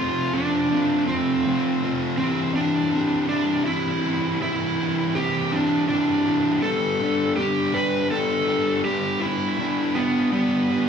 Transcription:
Already playing: distorted electric guitar F3 A3, electric slide guitar F4
0.00 distorted electric guitar C4 F4
0.33 distorted electric guitar A3 C4 F4, electric slide guitar D4
0.70 distorted electric guitar F3 A3 C4 F4
1.07 electric slide guitar C4, distorted electric guitar C4 F4
1.12 distorted electric guitar A3
1.45 distorted electric guitar F3 A3 C4 F4
1.82 distorted electric guitar A3 C4 F4
2.18 distorted electric guitar E3 C4 E4, electric slide guitar C4
2.22 distorted electric guitar G4
2.56 distorted electric guitar C4 E4 G4, electric slide guitar D4
2.93 distorted electric guitar E3 C4 E4 G4
3.29 electric slide guitar D4, distorted electric guitar E4 G4
3.33 distorted electric guitar C4
3.66 distorted electric guitar E3 C4 E4 G4, electric slide guitar E4
4.03 distorted electric guitar C4 E4 G4
4.40 distorted electric guitar E3 C4 E4 G4, electric slide guitar E4
4.78 distorted electric guitar C4 E4 G4
5.14 distorted electric guitar E3 C4 E4 G4, electric slide guitar G4
5.51 distorted electric guitar C4 E4 G4, electric slide guitar D4
5.89 distorted electric guitar E3 C4 E4, electric slide guitar D4
5.93 distorted electric guitar G4
6.26 distorted electric guitar C4 E4 G4
6.63 distorted electric guitar G3 B3 D4, electric slide guitar A4
6.67 distorted electric guitar G4
7.00 distorted electric guitar B3 D4 G4
7.37 distorted electric guitar G3 B3 D4 G4, electric slide guitar G4
7.74 distorted electric guitar B3 D4 G4, electric slide guitar B4
8.11 distorted electric guitar G3 B3 D4 G4, electric slide guitar A4
8.48 distorted electric guitar B3 D4 G4
8.84 distorted electric guitar G3 B3 D4 G4, electric slide guitar G4
9.20 distorted electric guitar D4 G4, electric slide guitar E4
9.25 distorted electric guitar B3
9.58 distorted electric guitar G3 B3 D4 G4
9.95 electric slide guitar B3, distorted electric guitar B3 D4 G4
10.33 distorted electric guitar G3 B3 D4 G4, electric slide guitar B3
10.71 distorted electric guitar B3 D4 G4

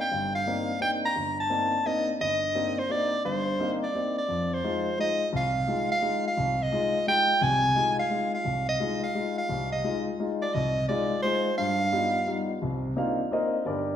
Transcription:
0.01 soprano saxophone G5
0.11 grand piano G1 G2
0.35 soprano saxophone F5
0.47 grand piano A#3 C4 D4 D#4
0.80 grand piano A#3 C4 D4 D#4, soprano saxophone G5
1.06 soprano saxophone A#5
1.16 grand piano G1
1.40 soprano saxophone A5
1.50 grand piano A#3 C4 D4 D#4
1.86 grand piano A#3 C4 D4 D#4, soprano saxophone D#5
2.20 grand piano G1, soprano saxophone D#5
2.55 grand piano A#3 C4 D4 D#4
2.79 soprano saxophone C5
2.89 grand piano A#3 C4 D4 D#4, soprano saxophone D5
3.25 grand piano G1 G2, soprano saxophone C5
3.60 grand piano A#3 C4 D4 D#4
3.83 soprano saxophone D5
3.94 grand piano A#3 C4 D4 D#4
4.18 soprano saxophone D5
4.28 grand piano F2
4.54 soprano saxophone C5
4.64 grand piano G#3 D#4 F4
4.98 grand piano G#3 D#4 F4, soprano saxophone D#5
5.33 grand piano C2, soprano saxophone F5
5.67 grand piano G#3 D#4 F4
5.92 soprano saxophone F5
6.02 grand piano G#3 D#4 F4
6.27 soprano saxophone F5
6.37 grand piano C2
6.62 soprano saxophone D#5
6.72 grand piano G#3 D#4 F4
7.07 grand piano G#3 D#4 F4, soprano saxophone G5
7.41 grand piano C2 C3, soprano saxophone G#5
7.75 grand piano G#3 D#4 F4
7.99 soprano saxophone F5
8.10 grand piano G#3 D#4 F4
8.35 soprano saxophone F5
8.45 grand piano C2
8.69 soprano saxophone D#5
8.80 grand piano G#3 D#4 F4
9.03 soprano saxophone F5
9.15 grand piano G#3 D#4 F4
9.38 soprano saxophone F5
9.49 grand piano C2 C3
9.72 soprano saxophone D#5
9.83 grand piano G#3 D#4 F4
10.19 grand piano G#3 D#4 F4
10.42 soprano saxophone D5
10.54 grand piano C2, soprano saxophone D#5
10.89 grand piano G#3 D#4 F4, soprano saxophone D5
11.22 grand piano G#3 D#4 F4, soprano saxophone C5
11.58 grand piano G2, soprano saxophone F5
11.92 grand piano G3 B3 D#4 F4
12.27 grand piano G3 B3 D#4 F4
12.62 grand piano C2 C3
12.96 grand piano A#3 C4 D4 D#4 F4 F5
13.31 grand piano A#3 C4 D4 D#4 A#4 C5 D#5
13.66 grand piano G1 D4 G4 A#4 D5

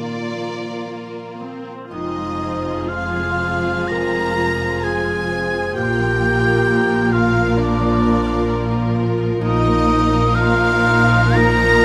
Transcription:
Already playing: harp A#2, viola section A#3, cello section F4, violin section F4 A#4 D5
0.33 harp F3
0.87 harp A#3, viola section A#3
1.40 harp F3, viola section C4
1.91 double bass section F1, cello section F2, harp F2, viola section F3 F4, french horn section G#3 F4, clarinet D#4, violin section G#4 D#5, flute D#6
2.16 harp G#3
2.40 harp C5
2.64 harp F5
2.88 clarinet F4, violin section F5, harp C6, flute F6
3.14 harp G#4
3.39 harp C5
3.65 harp F4
3.88 harp C3, clarinet A#4, violin section A#5, flute A#6
4.14 harp G#3
4.39 harp C5
4.62 harp F5
4.84 clarinet G#4, violin section G#5, harp C6, flute G#6
5.09 harp G#4
5.31 harp C5
5.54 harp F4
5.75 double bass section A#1, harp A#2, cello section A#2, viola section F3 F4, french horn section A#3 F4, clarinet G4, violin section A#4 G5, flute G6
5.99 harp F3
6.22 harp A#4
6.44 harp F5
6.67 harp A#5
6.90 harp F4
7.12 clarinet F4, harp A#4, violin section F5, flute F6
7.35 harp F4
7.57 harp A#3, clarinet D4, violin section D5, flute D6
7.80 harp F3
8.03 harp A#4
8.26 harp F5
8.50 harp A#5
8.71 harp F4
8.95 harp A#4
9.18 harp F4
9.41 double bass section A#1, harp A#2, cello section A#2, viola section F3 D#4, french horn section A#3 F4, clarinet D#4, violin section A#4 D#5, flute D#6
9.65 harp F3
9.88 harp A#4
10.11 harp D#5
10.35 clarinet F4, violin section F5, harp A#5, flute F6
10.60 harp F4
10.86 harp A#4
11.11 harp D#4
11.35 harp A#3, clarinet A#4, violin section A#5, flute A#6
11.61 harp F3

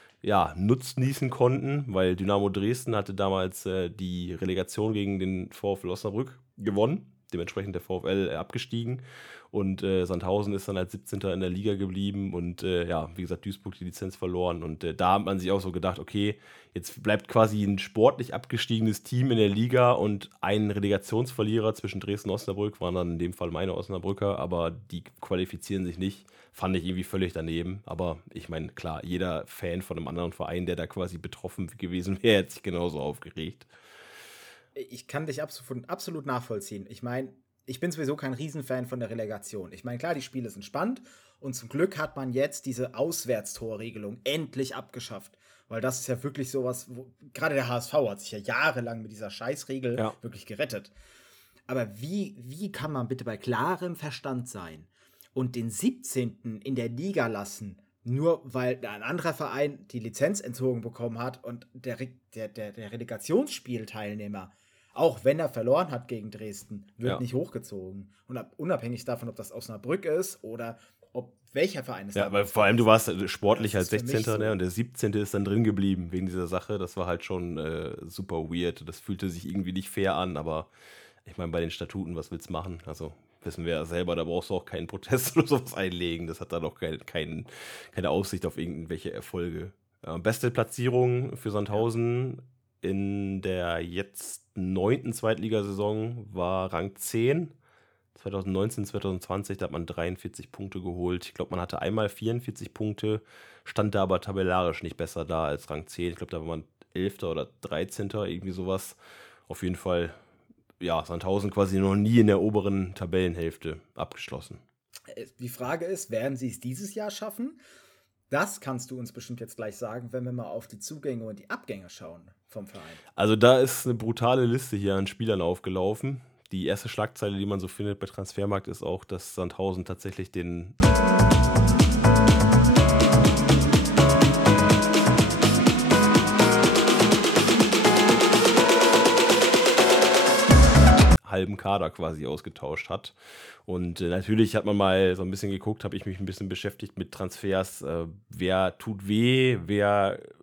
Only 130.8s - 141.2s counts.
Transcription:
Already playing: riser
130.83 fm bass A1, ambient pad C#3 A3 B3, grand piano A3 C#4 B4, kick, snare, closed hi-hat, shaker
130.95 closed hi-hat, shaker
131.07 shaker
131.19 fm bass A1, closed hi-hat, shaker
131.31 fm bass B1, kick, snare, closed hi-hat, shaker
131.43 closed hi-hat, shaker
131.55 fm bass A1, shaker
131.68 closed hi-hat, shaker
131.80 kick, snare, closed hi-hat, shaker
131.92 closed hi-hat, shaker
132.04 fm bass A1, grand piano A3 C#4 B4, shaker
132.16 closed hi-hat, shaker
132.28 kick, snare, closed hi-hat, shaker
132.40 fm bass G#1, closed hi-hat, shaker
132.52 fm bass B1, shaker
132.65 closed hi-hat, shaker
132.76 fm bass C#2, ambient pad E3 G#3 C#4, grand piano G#3 E4 C#5, kick, snare, closed hi-hat, shaker
132.89 closed hi-hat, shaker
133.01 snare, shaker
133.12 fm bass B1, closed hi-hat, shaker
133.25 kick, snare, closed hi-hat, shaker
133.37 closed hi-hat, shaker
133.49 fm bass C#2, snare, shaker
133.61 closed hi-hat, shaker
133.73 kick, snare, closed hi-hat, shaker
133.85 closed hi-hat, shaker
133.97 fm bass C#2, grand piano G#3 E4 C#5, snare, shaker
134.09 closed hi-hat, shaker
134.22 fm bass C#3, kick, snare, closed hi-hat, shaker
134.34 closed hi-hat, shaker
134.46 fm bass G#1, ambient pad D#3 G#3 B3, grand piano G#3 D#4 B4, snare, shaker
134.58 fm bass F#1, closed hi-hat, shaker
134.70 fm bass G#1, kick, snare, closed hi-hat, shaker
134.82 closed hi-hat, shaker
134.94 snare, open hi-hat, shaker
135.06 fm bass B1, closed hi-hat, shaker
135.18 fm bass G#1, kick, snare, closed hi-hat, shaker
135.30 closed hi-hat, shaker
135.43 fm bass G#1, snare, open hi-hat, shaker
135.55 closed hi-hat, shaker
135.67 kick, snare, closed hi-hat, shaker
135.79 closed hi-hat, shaker
135.91 fm bass F#1, grand piano G#3 D#4 B4, snare, open hi-hat, shaker
136.03 closed hi-hat, shaker
136.15 fm bass G#1, kick, snare, closed hi-hat, shaker
136.27 closed hi-hat, shaker
136.39 fm bass A#1, ambient pad F#3 A#3, grand piano G#3 F#4 A#4, snare, open hi-hat, shaker
136.52 closed hi-hat, shaker
136.63 kick, snare, closed hi-hat, shaker
136.76 snare, closed hi-hat, shaker
136.88 snare, open hi-hat, shaker
137.00 fm bass A#1, snare, closed hi-hat, shaker
137.12 kick, snare, closed hi-hat, shaker
137.24 snare, closed hi-hat, shaker
137.36 fm bass G#1, snare, open hi-hat, shaker
137.48 snare, closed hi-hat, shaker
137.60 kick, snare, closed hi-hat, shaker
137.72 snare, closed hi-hat, shaker
137.84 fm bass A#1, grand piano G#3 F#4 G#4, snare, open hi-hat, shaker
137.97 snare, closed hi-hat, shaker
138.09 fm bass A#2, kick, snare, closed hi-hat, shaker
138.21 snare, closed hi-hat, shaker
138.33 fm bass A#1, snare, open hi-hat, shaker
138.45 fm bass F#1, snare, closed hi-hat, shaker
138.57 fm bass A1, ambient pad C#3 A3 B3, grand piano A3 C#4 B4, kick, snare, closed hi-hat, shaker
138.69 snare, closed hi-hat, shaker
138.81 snare, open hi-hat, shaker
138.93 fm bass A1, snare, closed hi-hat, shaker
139.05 fm bass B1, kick, snare, closed hi-hat, shaker
139.18 snare, closed hi-hat, shaker
139.29 fm bass A1, snare, open hi-hat, shaker
139.42 snare, closed hi-hat, shaker
139.54 kick, snare, closed hi-hat, shaker
139.66 snare, closed hi-hat, shaker
139.78 fm bass A1, grand piano A3 C#4 F#4, snare, open hi-hat, shaker
139.90 snare, closed hi-hat, shaker
140.02 fm bass G#1, snare, closed hi-hat, shaker
140.14 snare, closed hi-hat, shaker
140.26 fm bass B1, open hi-hat, shaker
140.39 closed hi-hat, shaker
140.50 fm bass C#2, ambient pad E3 G#3 C#4, grand piano G#3 C#4 E4 C#5, synth pluck C#5, kick, closed hi-hat, crash, downlifter, shaker
140.63 closed hi-hat, shaker
140.75 fm bass C#2, grand piano G#3 C#4 E4 E5, open hi-hat, shaker
140.87 synth pluck F#5, closed hi-hat, shaker
140.99 kick, clap, closed hi-hat, shaker
141.11 fm bass E2, closed hi-hat, shaker

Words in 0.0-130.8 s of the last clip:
ja, nutznießen konnten, weil Dynamo Dresden hatte damals äh, die Relegation gegen den VfL Osnabrück gewonnen dementsprechend der VfL abgestiegen. Und äh, Sandhausen ist dann als 17. in der Liga geblieben und äh, ja, wie gesagt, Duisburg die Lizenz verloren. Und äh, da hat man sich auch so gedacht, okay, jetzt bleibt quasi ein sportlich abgestiegenes Team in der Liga und ein Relegationsverlierer zwischen Dresden und Osnabrück, waren dann in dem Fall meine Osnabrücker, aber die qualifizieren sich nicht. Fand ich irgendwie völlig daneben. Aber ich meine, klar, jeder Fan von einem anderen Verein, der da quasi betroffen gewesen wäre, hätte sich genauso aufgeregt ich kann dich absolut, absolut nachvollziehen. Ich meine, ich bin sowieso kein Riesenfan von der Relegation. Ich meine, klar, die Spiele sind spannend und zum Glück hat man jetzt diese Auswärtstorregelung endlich abgeschafft. Weil das ist ja wirklich sowas, wo, gerade der HSV hat sich ja jahrelang mit dieser Scheißregel ja. wirklich gerettet. Aber wie, wie kann man bitte bei klarem Verstand sein und den 17. in der Liga lassen, nur weil ein anderer Verein die Lizenz entzogen bekommen hat und der, der, der, der Relegationsspielteilnehmer auch wenn er verloren hat gegen Dresden, wird ja. nicht hochgezogen. Und unabhängig davon, ob das Osnabrück ist oder ob welcher Verein es ist. Ja, weil vor allem du warst sportlich als 16. So. Ne, und der 17. ist dann drin geblieben wegen dieser Sache. Das war halt schon äh, super weird. Das fühlte sich irgendwie nicht fair an, aber ich meine, bei den Statuten, was willst du machen? Also wissen wir ja selber, da brauchst du auch keinen Protest oder sowas einlegen. Das hat dann auch kein, kein, keine Aussicht auf irgendwelche Erfolge. Beste Platzierung für Sandhausen in der jetzt neunten Zweitligasaison war Rang 10. 2019, 2020, da hat man 43 Punkte geholt. Ich glaube, man hatte einmal 44 Punkte, stand da aber tabellarisch nicht besser da als Rang 10. Ich glaube, da war man 11. oder 13. irgendwie sowas. Auf jeden Fall, ja, Sandhausen quasi noch nie in der oberen Tabellenhälfte abgeschlossen. Äh, die Frage ist, werden sie es dieses Jahr schaffen? Das kannst du uns bestimmt jetzt gleich sagen, wenn wir mal auf die Zugänge und die Abgänge schauen vom Verein. Also da ist eine brutale Liste hier an Spielern aufgelaufen. Die erste Schlagzeile, die man so findet bei Transfermarkt, ist auch, dass Sandhausen tatsächlich den